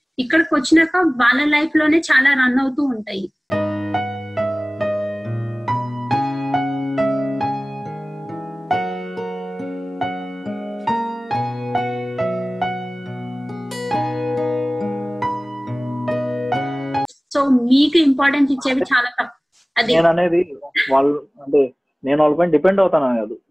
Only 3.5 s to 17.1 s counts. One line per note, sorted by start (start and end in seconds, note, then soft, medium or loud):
3.51 4.80 G#2 medium
3.51 3.95 D#4 medium
3.51 6.07 B4 medium
3.51 3.96 D#5 medium
3.94 4.39 F#5 medium
4.37 6.06 G#3 medium
4.37 4.82 E5 medium
4.81 5.24 G#2 soft
4.81 5.70 D#5 medium
5.25 5.68 A#2 medium
5.68 6.12 B2 medium
5.68 6.13 B5 medium
6.11 7.41 C#3 medium
6.11 8.67 C#4 medium
6.11 6.55 E4 soft
6.11 8.73 G#4 medium
6.11 6.56 G#5 medium
6.54 6.99 F#5 medium
6.98 8.67 G#3 medium
6.98 7.43 E5 medium
7.41 7.85 C#3 medium
7.41 8.67 G#5 medium
7.85 8.28 D#3 medium
8.29 8.72 E3 medium
8.71 10.02 F#3 medium
8.71 11.27 F#4 medium
8.71 9.16 A#4 medium
8.71 10.00 F#5 medium
9.17 11.28 A#4 medium
9.59 11.27 C#4 medium
10.01 10.45 F#3 medium
10.01 10.91 F#5 medium
10.46 10.89 G#3 medium
10.87 11.32 A#3 medium
10.87 11.33 A#5 medium
11.31 13.04 B2 medium
11.31 11.76 F#4 medium
11.31 11.76 G#5 medium
11.35 13.49 B4 medium
11.75 13.88 F#4 medium
11.75 12.20 F#5 medium
12.18 13.93 F#3 medium
12.18 12.63 E5 medium
12.62 13.96 F#5 medium
13.06 13.87 B2 medium
13.49 13.71 G#4 medium
13.71 13.93 B4 soft
13.91 15.66 B2 medium
13.91 16.53 B3 medium
13.91 14.36 D#4 medium
13.91 16.10 B4 medium
13.91 15.26 G#5 medium
14.37 16.54 D#4 medium
14.81 16.49 G#3 medium
15.22 16.12 B5 medium
15.67 16.48 B2 medium
16.08 16.49 B4 medium
16.08 16.54 D#5 medium
16.52 17.05 C#3 medium
16.52 17.05 C#4 medium
16.52 16.98 E4 medium
16.52 16.97 F#5 medium
16.56 17.05 G#4 medium
16.94 17.05 G#5 medium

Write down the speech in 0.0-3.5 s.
ఇక్కడికి వచ్చినాక వాళ్ళ లైఫ్లోనే చాలా రన్ అవుతూ ఉంటాయి.